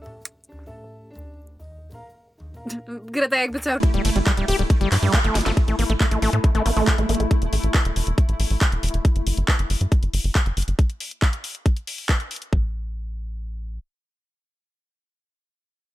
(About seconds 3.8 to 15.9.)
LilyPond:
<<
  \new Staff \with { instrumentName = "Synth texture" } { \time 4/4 \tempo 4 = 138 <a e'>1 | <a e'>1~ | <a e'>1 | r1 |
r1 | r1 | r1 | }
  \new Staff \with { instrumentName = "Acid bass" } { \time 4/4 r16 g16 a16 g16 g16 g16 g'16 g16 r16 g16 fis16 g16 b16 a16 g16 a16 | r16 a16 bes16 a16 a16 a16 a16 a16 r16 a16 bes16 a16 bes16 a16 bes16 a16 | r1 | r1 |
r1 | r1 | r1 | }
  \new Staff \with { instrumentName = "Analog synth bass" } { \clef bass \time 4/4 r16 d,,16 g,,16 g,,16 r16 d,,16 d,,16 d,,16 r16 g,,16 g,16 g,16 r16 g,,16 g,,16 g,,16 | r16 a,,16 a,,16 a,,16 r16 a,,16 a,,16 a,16 r16 a,,16 a,,16 a,,16 r16 a,,16 a,,16 a,,16 | r16 e,,16 a,,16 a,,16 r16 e,,16 e,,16 e,,16 r16 a,,16 a,,16 a,,16 r16 e,,16 e,,16 e,,16 | r16 g,,16 g,,16 g,,16 r16 g,,16 g,,16 g,16 r16 g,,16 g,,16 g,,16 r16 g,,16 g,,16 g,,16 |
r1 | a,,2. r4 | r1 | }
  \new DrumStaff \with { instrumentName = "Drums" } \drummode { \time 4/4 <hh bd>16 hh16 <hho cymr>16 hh16 <hc hh bd>16 hh16 <hho cymr>16 hh16 <hh bd>16 hh16 <hc hho cymr>16 hho16 <hc hh bd>16 hh16 <hho cymr sn>32 hh32 <hh sn>16 | <hh bd>16 hh16 hho16 hh16 <hc hh bd>16 hh16 hho16 hh16 <hh bd>16 hh16 hho16 hho16 <hc hh bd>16 hh16 hho32 hh32 hh16 | <hh bd>16 hh16 hho16 hh16 <hc hh bd>16 hh16 hho16 hh16 <hh bd>16 hh16 hho16 hho16 <hc hh bd>16 hh16 hho32 hh32 hh16 | <hh bd>16 hh16 hho16 hh16 <hc hh bd>16 hh16 hho16 hh16 <hh bd>16 hh16 hho16 hho16 <hc hh bd>16 hh16 hho32 hh32 hh16 |
<hh bd>16 hh16 hho16 hh16 <hc hh bd>16 hh16 hho16 hh16 <hh bd>16 hh16 hho16 hho16 <hc hh bd>16 hh16 hho32 hh32 hh16 | bd4 r4 r4 r4 | r4 r4 r4 r4 | }
>>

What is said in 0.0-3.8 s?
Greta jakby cały